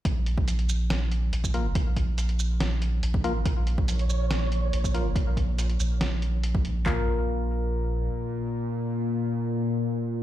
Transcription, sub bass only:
X:1
M:4/4
L:1/8
Q:1/4=141
K:Bbm
V:1 name="Sub bass" clef=bass
B,,,6 B,,,2 | B,,,6 B,,,2 | B,,,6 B,,,2 | B,,,3 B,,,4 B,,, |
B,,,6 z2 | z8 |]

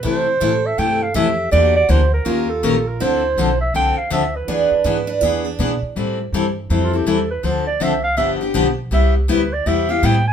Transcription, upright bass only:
X:1
M:4/4
L:1/8
Q:"Swing" 1/4=162
K:Am
V:1 name="Upright bass" clef=bass
C,2 A,,2 G,,2 F,,2 | E,,2 D,,2 ^D,,2 ^A,,,2 | D,,2 B,,,2 C,, z D,,2 | E,, z ^G,,2 E,,2 B,, z |
A,,2 G,,2 F,,2 E,,2 | D,,2 C,,2 G,,,2 B,,,2 | C,,2 D,,2 E,,2 A,,2 |]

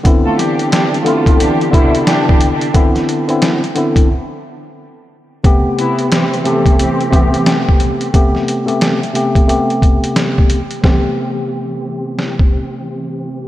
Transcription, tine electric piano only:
X:1
M:4/4
L:1/16
Q:"Swing 16ths" 1/4=89
K:Am
V:1 name="Tine electric piano"
[D,B,CE]6 [D,B,CE]4 [C,D,B,E]6 | [D,B,CE]3 [D,B,CE]2 z [D,B,CE]2 z8 | [C,A,B,G]6 [C,A,B,G]4 [C,A,B,G]6 | [C,A,B,G]3 [C,A,B,G]2 z [C,A,B,G]2 [C,A,B,G]6 z2 |
[C,A,B,G]16 |]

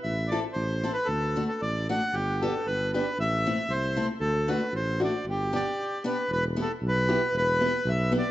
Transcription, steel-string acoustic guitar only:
X:1
M:2/4
L:1/8
Q:"Swing" 1/4=115
K:G
V:1 name="Steel-string acoustic guitar"
z [CEA] z [CEA] | z [A,DF] z [A,DF] | z [B,DG] z [B,DG] | z [A,CE] z [A,CE] |
z [A,DF] z [A,DF] | z [B,DG] z [B,DG] | [K:Em] z [B,EG] z [B,EG] | z [B,EG] z [B,EG] |]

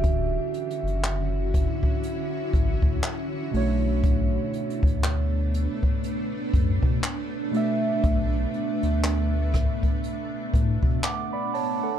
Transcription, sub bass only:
X:1
M:4/4
L:1/16
Q:"Swing 16ths" 1/4=60
K:Bm
V:1 name="Sub bass" clef=bass
D,,,2 z F,,,4 z3 A,,, D,, z2 B,,,2- | B,,,2 z D,,4 z3 F,, B,, z4 | B,,,2 z D,,4 z3 A,, B,, z4 |]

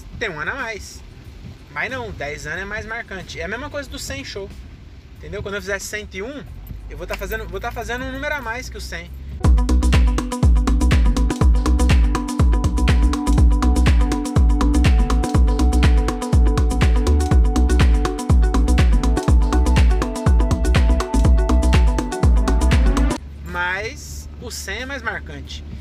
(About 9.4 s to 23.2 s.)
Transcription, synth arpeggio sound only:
X:1
M:4/4
L:1/16
Q:"Swing 16ths" 1/4=122
K:Bm
V:1 name="Synth arpeggio sound"
B, B, B, B, B, B, B, B, B, B, B, B, B, B, B, B, | B, B, B, B, B, B, B, B, B, B, B, B, B, B, B, B, | B, B, B, B, B, B, B, B, B, B, B, B, B, B, B, B, | B, B, B, B, B, B, B, B, B, B, F B, F B, B, F |
F B, B, F B, B, F B, B, F B, B, F B, B, F | B, B, F B, B, F B, B, F B, B, F B, B, F B, | B, F B, B, F B, B, F B, B, F B, B, F B, B, |]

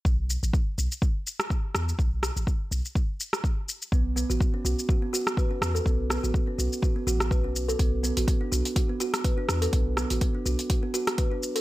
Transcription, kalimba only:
X:1
M:4/4
L:1/16
Q:"Swing 16ths" 1/4=124
K:Bm
V:1 name="Kalimba"
z16 | z16 | B, z B, F z C F z F B, F z B C z A | B, z B, F z C F z F B, F z B C z A |
B, z B, F B, D F z F B, F z B D z A | B, z B, F B, D F z F B, F z B D z A |]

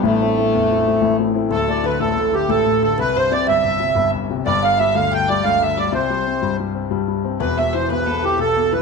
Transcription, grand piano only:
X:1
M:9/8
L:1/8
Q:3/8=122
K:Am
V:1 name="Grand piano" clef=bass
[A,,,A,,] [A,CE] [A,CE] E,, [A,CE] [A,CE] [A,,,A,,] [A,CE] [A,CE] | [K:Ddor] [D,,,D,,] A,, D, [A,,,A,,] A,, D, [A,,,A,,] A,, D, | C,, G,, C, [G,,,G,,] G,, C, [G,,,G,,] G,, C, | [G,,,G,,] D, G, [D,,D,] D, G, [D,,D,] D, G, |
[C,,C,] G, C [G,,G,] G, C [G,,G,] G, C | [E,,,E,,] B,, E, [B,,,B,,] B,, E, [B,,,B,,] B,, E, |]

